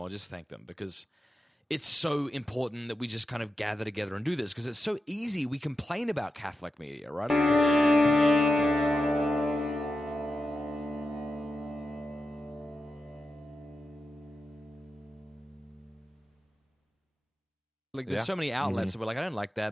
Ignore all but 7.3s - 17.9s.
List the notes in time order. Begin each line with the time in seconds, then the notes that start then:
Already playing: D2 C#3 D3 D4
7.50 D3
8.05 D3
8.58 D2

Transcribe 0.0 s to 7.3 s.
I'll just thank them because it's so important that we just kind of gather together and do this because it's so easy. We complain about Catholic media, right?